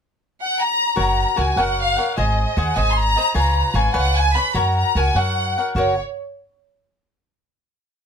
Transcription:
0.41 violin section F#5
0.60 violin section A#5
0.96 upright bass F#1, cavaquinho F#4 A#4 C#5 F#5, violin section A#5
1.36 upright bass C#2, cavaquinho F#4 A#4 C#5 F#5, violin section G#5
1.56 upright bass F#1, cavaquinho F#4 A#4 C#5 F#5
1.61 violin section F#5
1.81 violin section F5
1.97 cavaquinho A#4 C#5 F#5
2.17 upright bass G#1, cavaquinho G#4 C5 D#5 G#5, violin section D#5
2.57 upright bass D#2, cavaquinho G#4 C5 D#5 G#5, violin section F#5
2.76 upright bass G#1, cavaquinho G#4 C5 D#5 G#5, violin section G#5
2.91 violin section C6
2.98 violin section A#5
3.16 cavaquinho C5 D#5 G#5
3.34 upright bass C#2, cavaquinho F4 B4 C#5 G#5, violin section A#5
3.74 upright bass G#1, cavaquinho F4 B4 C#5 G#5, violin section G#5
3.94 upright bass C#2, cavaquinho F4 B4 C#5 G#5, violin section F#5
4.17 violin section G#5
4.35 cavaquinho B4 C#5 G#5, violin section B5
4.54 upright bass F#2, cavaquinho F#4 A#4 C#5 F#5, violin section A#5
4.77 violin section A#5
4.95 upright bass C#2, cavaquinho F#4 A#4 C#5 F#5, violin section G#5
5.15 upright bass F#2, cavaquinho F#4 A#4 C#5 F#5, violin section F#5
5.58 cavaquinho A#4 C#5 F#5
5.75 upright bass F#1, cavaquinho F#4 A#4 C#5 F#5, violin section C#5

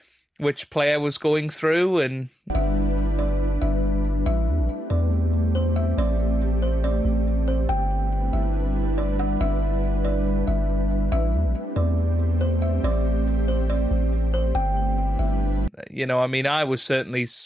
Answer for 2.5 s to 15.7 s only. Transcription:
Already playing: ambient pad G3 D4 E4 B4
2.55 808-style bass G1, kalimba E5
3.19 kalimba D5
3.62 808-style bass G1, kalimba E5
4.26 808-style bass A1, ambient pad A3 C4 G4, kalimba E5
4.48 808-style bass E2
4.59 808-style bass A1
4.90 808-style bass E2, kalimba D5
5.55 kalimba C5
5.76 kalimba E5
5.98 808-style bass A1, kalimba D5
6.62 kalimba C5
6.84 kalimba D5
7.05 808-style bass A1
7.48 kalimba C5
7.69 808-style bass G1, ambient pad G3 D4 E4 B4, kalimba G5
8.33 808-style bass G1, kalimba E5
8.98 kalimba D5
9.19 kalimba F#5
9.41 808-style bass G1, kalimba E5
10.05 kalimba D5
10.48 808-style bass G1, kalimba E5
11.12 808-style bass A1, ambient pad A3 C4 G4, kalimba E5
11.34 808-style bass E2
11.44 808-style bass A1
11.76 808-style bass E2, kalimba D5
12.41 kalimba C5
12.62 kalimba E5
12.84 808-style bass A1, kalimba D5
13.48 kalimba C5
13.70 kalimba D5
13.91 808-style bass A1
14.34 kalimba C5
14.55 808-style bass G1, ambient pad G3 D4 E4 B4, kalimba G5
15.19 808-style bass G1, kalimba E5

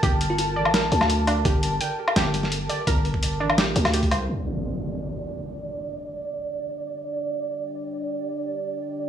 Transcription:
Already playing: synth texture A#4, ambient pad A5
0.03 808-style bass G1, synth pluck G4, kick, closed hi-hat
0.21 closed hi-hat
0.30 fm electric piano F4
0.38 fm electric piano F4, closed hi-hat
0.56 808-style bass A1, synth pluck D5
0.65 low woodblock
0.74 synth pluck A#4, snare, closed hi-hat
0.92 808-style bass D2, closed hi-hat
1.01 snare, low woodblock
1.10 closed hi-hat
1.27 synth pluck D4, closed hi-hat, low woodblock
1.45 808-style bass G1, synth pluck G4, kick, closed hi-hat
1.63 closed hi-hat
1.81 synth pluck G5, closed hi-hat
2.08 low woodblock
2.16 808-style bass G1, synth pluck G4, snare, closed hi-hat
2.34 closed hi-hat
2.43 snare
2.52 closed hi-hat
2.69 synth pluck D5, closed hi-hat
2.87 808-style bass G1, synth pluck A#4, kick, closed hi-hat
3.05 open hi-hat
3.14 kick
3.23 closed hi-hat
3.40 808-style bass A1, synth pluck D4
3.50 low woodblock
3.58 synth pluck G4, snare, closed hi-hat
3.76 808-style bass D2, closed hi-hat
3.85 snare, open hi-hat, low woodblock
3.94 synth pluck G4, closed hi-hat
4.03 kick, open hi-hat
4.11 808-style bass C2, synth pluck C5, closed hi-hat, low woodblock
4.29 ambient pad D4, synth texture D5, crash, impact
4.39 ambient pad G4
4.47 ambient pad D5
4.76 ambient pad G5

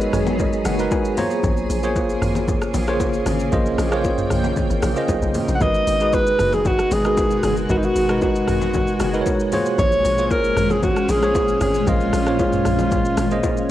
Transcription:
Already playing: ambient pad F#3 B3 G#4, tine electric piano G#3 D#4 F#4 A#4 B4 C#5
0.01 shaker
0.13 log drum bass G#1, tine electric piano C#5, cross-stick, mid tom, open hi-hat, shaker
0.27 low bongo, shaker
0.39 tine electric piano D#5, kick, low conga, shaker
0.53 shaker
0.65 log drum bass F#1, tine electric piano F#5, cross-stick, open hi-hat, low bongo, shaker
0.79 tine electric piano G#3 D#4 F#4 A#4 B4, shaker
0.91 tine electric piano G#5, kick, high bongo, shaker
1.05 shaker
1.17 ambient pad C#3 A#3, tine electric piano A#3 F4 G#4 C5 C#5 A#5, open hi-hat, low conga, shaker
1.31 shaker
1.43 log drum bass A#1, kick, low conga, shaker
1.57 shaker
1.70 log drum bass A#1, open hi-hat, shaker
1.83 tine electric piano A#3 F4 G#4 C5 C#5, shaker
1.96 kick, high bongo, shaker
2.09 shaker
2.22 log drum bass G#1, cross-stick, mid tom, open hi-hat, shaker
2.35 low bongo, shaker
2.48 kick, low conga, shaker
2.62 cross-stick, shaker
2.74 log drum bass A#1, open hi-hat, low bongo, shaker
2.87 tine electric piano A#3 F4 G#4 C5 C#5, cross-stick, shaker
3.00 kick, high bongo, shaker
3.14 shaker
3.26 log drum bass G#1, ambient pad G5, cross-stick, open hi-hat, low conga, shaker
3.40 shaker
3.52 log drum bass A#1, tine electric piano A#3 F4 G#4 C5 D#5, kick, low conga, shaker
3.66 shaker
3.78 log drum bass A#1, cross-stick, open hi-hat, high bongo, low bongo, shaker
3.92 tine electric piano A#3 F4 G#4 C5 C#5, cross-stick, shaker
4.04 kick, high bongo, shaker
4.18 mid tom, shaker
4.30 log drum bass A#1, cross-stick, mid tom, open hi-hat, shaker
4.44 low bongo, shaker
4.56 kick, low conga, shaker
4.70 log drum bass G#1, shaker
4.82 log drum bass A#1, cross-stick, open hi-hat, low bongo, shaker
4.96 tine electric piano A#3 F4 G#4 C5 D#5, shaker
5.09 log drum bass B1, kick, high bongo, shaker
5.22 log drum bass B1, shaker
5.34 open hi-hat, low conga, shaker
5.48 log drum bass A#1, shaker
5.55 alto saxophone F#5
5.61 log drum bass G#1, ambient pad B2 G#3 F#4, tine electric piano G#3 D#4 F#4 A#4 B4, alto saxophone D#5, kick, low conga, shaker
5.75 shaker
5.87 log drum bass G#1, open hi-hat, shaker
6.00 tine electric piano G#3 D#4 F#4 G#4 B4, shaker
6.13 alto saxophone B4, kick, high bongo, shaker
6.27 shaker
6.39 log drum bass F#1, cross-stick, mid tom, open hi-hat, shaker
6.53 alto saxophone G#4, low bongo, shaker
6.65 alto saxophone F#4, kick, low conga, shaker
6.79 cross-stick, shaker
6.91 log drum bass G#1, alto saxophone G#4, open hi-hat, low bongo, shaker
7.05 tine electric piano G#3 D#4 F#4 A#4 B4, cross-stick, shaker
7.17 kick, high bongo, shaker
7.31 shaker
7.43 log drum bass F#1, alto saxophone G#4, cross-stick, open hi-hat, low conga, shaker
7.57 shaker
7.69 log drum bass G#1, tine electric piano G#3 D#4 F#4 A#4 B4, alto saxophone F#4, kick, low conga, shaker
7.78 alto saxophone D#4
7.83 alto saxophone F#4, shaker
7.96 log drum bass G#1, open hi-hat, shaker
8.09 tine electric piano G#3 D#4 F#4 A#4 B4, cross-stick, shaker
8.22 alto saxophone F#4, kick, high bongo, shaker
8.35 shaker
8.48 log drum bass G#1, cross-stick, mid tom, open hi-hat, shaker
8.61 low bongo, shaker
8.74 kick, low conga, shaker
8.88 shaker
9.00 log drum bass F#1, cross-stick, open hi-hat, low bongo, shaker
9.13 tine electric piano G#3 D#4 F#4 A#4 B4, shaker
9.21 tine electric piano C#5
9.26 kick, high bongo, shaker
9.40 shaker
9.52 ambient pad A#2 C#4, tine electric piano A#3 F4 G#4 C5 C#5, open hi-hat, low conga, shaker
9.66 shaker
9.78 log drum bass A#1, alto saxophone C#5, kick, low conga, shaker
9.92 shaker
10.04 log drum bass A#1, open hi-hat, shaker
10.18 tine electric piano A#3 F4 G#4 C5 C#5, shaker
10.30 alto saxophone A#4, kick, high bongo, shaker
10.44 shaker
10.57 log drum bass G#1, cross-stick, mid tom, open hi-hat, shaker
10.70 alto saxophone G#4, low bongo, shaker
10.83 alto saxophone F#4, kick, low conga, shaker
10.96 cross-stick, shaker
11.09 log drum bass A#1, alto saxophone G#4, open hi-hat, low bongo, shaker
11.22 tine electric piano A#3 F4 G#4 C5 C#5, cross-stick, shaker
11.35 kick, high bongo, shaker
11.48 shaker
11.61 log drum bass G#1, alto saxophone G#4, cross-stick, open hi-hat, low conga, shaker
11.74 shaker
11.87 log drum bass A#1, tine electric piano A#3 F4 G#4 C5 D#5, alto saxophone F4, kick, low conga, shaker
12.00 shaker
12.13 log drum bass A#1, cross-stick, open hi-hat, shaker
12.26 tine electric piano A#3 F4 G#4 C5 C#5, cross-stick, shaker
12.39 alto saxophone F4, kick, high bongo, shaker
12.53 mid tom, shaker
12.65 log drum bass A#1, cross-stick, mid tom, open hi-hat, shaker
12.79 low bongo, shaker
12.91 kick, low conga, shaker
13.05 shaker
13.17 log drum bass G#1, cross-stick, open hi-hat, low bongo, shaker
13.31 tine electric piano A#3 F4 G#4 C5 D#5, shaker
13.43 kick, high bongo, shaker
13.57 shaker

